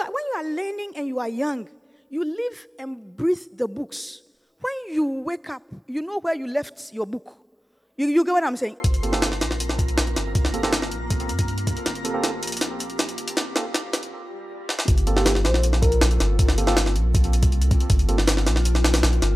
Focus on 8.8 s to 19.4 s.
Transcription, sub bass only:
\new Staff \with { instrumentName = "Sub bass" } { \clef bass \time 4/4 \key g \minor \tempo 4 = 159 g,,4. bes,,4. bes,,8 g,,8~ | g,,4. bes,,4 g,4~ g,16 r16 | g,,4. bes,,4. bes,,8 g,,8~ | g,,4. bes,,8 r2 |
g,,4. bes,,4. bes,,8 g,,8~ | g,,4. bes,,4~ bes,,16 c,4 r16 | g,,4. bes,,4. bes,,8 g,,8 | }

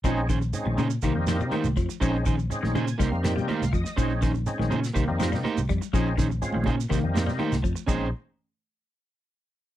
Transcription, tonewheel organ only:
\new Staff \with { instrumentName = "Tonewheel organ" } { \time 4/4 \key bes \dorian \tempo 4 = 123 << { r1 | r4. aes''8 f''8 g''8 f''8 ees''8 | r1 | r1 |
r1 | } \\ { <aes c' des' ees'>8 r8 <aes c' des' ees'>8 r8. <g bes c' ees'>8. r4 | <aes c' des' ees'>8 r8 <aes c' des' ees'>8 r8. <g bes c' ees'>8. r4 | <aes c' des' ees'>8 r8 <aes c' des' ees'>8 r8. <g bes c' ees'>8. r4 | <aes c' des' ees'>8 r8 <aes c' des' f'>8 r8. <g bes c' ees'>8. r4 |
<aes c' des' ees'>8 r2. r8 | } >> }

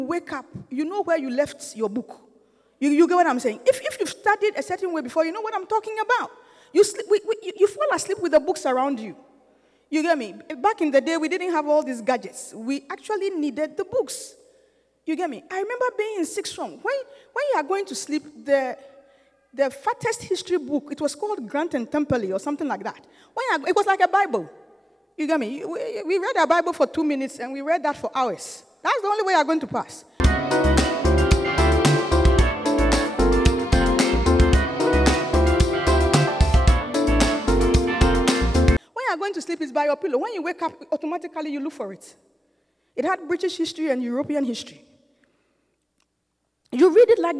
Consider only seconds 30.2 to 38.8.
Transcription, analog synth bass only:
\new Staff \with { instrumentName = "Analog synth bass" } { \clef bass \time 4/4 \key d \lydian \tempo 4 = 112 cis,16 r8 cis,8 r16 d,8 r8 d,8 d16 r16 d,16 c,16 | b,,16 r8 a,,8 r16 g,,8 r8 f,,8 r16 bes,,16 dis,16 d,16 | cis,16 r8 cis,8 r16 d,8 r8 d,8 d16 r16 d,16 c,16 | b,,16 r8 a,,8 r16 g,,8 r8 f,,8 r16 bes,,16 dis,16 d,16 | }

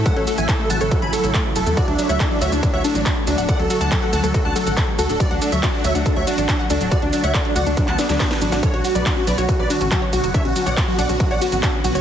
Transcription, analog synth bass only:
\new Staff \with { instrumentName = "Analog synth bass" } { \clef bass \time 4/4 \key d \lydian \tempo 4 = 140 r16 a,,16 r16 a,,16 r8 a,,16 a,,16 r16 a,,16 r16 a,,16 r8 fis,,16 e,16 | r16 d,16 r16 d,16 r8 d,16 d,16 r16 d,16 r16 a,,16 r8 d,16 d,,16 | r16 d,16 r16 d,16 r8 d,16 d,16 r16 d,16 r16 a,,16 r8 d,16 d,,16 | r16 d,16 r16 d,16 r8 d,16 d,16 r16 d,16 r16 a,,16 r8 d,16 d,,16 |
r16 d,16 r16 d,16 r8 d,16 d,16 r16 d,16 r16 d,16 r8 a,,16 a,,16 | r16 b,,16 r16 b,,16 r8 b,,16 b,,16 r16 b,,16 r16 a,,16 r8 b,,16 fis,,16 | r16 b,,16 r16 b,,16 r8 b,,16 b,,16 r16 b,,16 r16 a,,16 r8 b,,16 fis,,16 | }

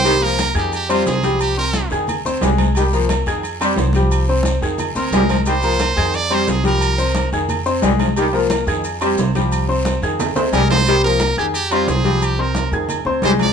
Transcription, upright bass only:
\new Staff \with { instrumentName = "Upright bass" } { \clef bass \time 4/4 \key f \dorian \tempo 4 = 178 c,4. f,4. c,4~ | c,4. f,4 d,8 c,4~ | c,4. f,4. c,4~ | c,4. f,4 d,8 c,4~ |
c,4. f,4. c,4~ | c,4. f,4. c,4~ | c,4. f,4. c,4~ | c,4. f,4 d,8 c,4~ |
c,4. f,4. c,4~ | c,4. f,4 d,8 c,4 | }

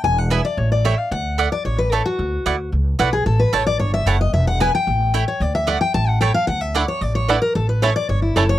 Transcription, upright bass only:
\new Staff \with { instrumentName = "Upright bass" } { \clef bass \time 4/4 \key a \mixolydian \tempo 4 = 224 e,,2 a,,2 | d,2 a,,2 | d,4 d,4 cis,4 b,,4 | a,,4 a,,4 g,,4 fis,,4 |
e,,2 a,,2 | d,2 a,,2 | d,2 a,,2 | a,,2 g,,4 fis,,4 | }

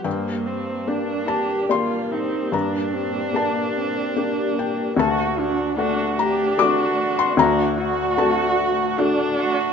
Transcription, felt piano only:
\new Staff \with { instrumentName = "Felt piano" } { \time 3/4 \key g \minor \tempo 4 = 74 << { g''4. a''8 c'''4 | bes''4 a''4 r8 g''8 | a''4. bes''8 d'''8. c'''16 | bes''4 a''4 r4 | } \\ { g,4 <bes d' g'>4 <bes g' d''>4 | g,4 <bes d' g'>4 <bes d' g'>4 | d,4 <a d' fis''>4 <a d' fis'>4 | d,4 <a d' fis'>4 <a d' fis'>4 | } >> }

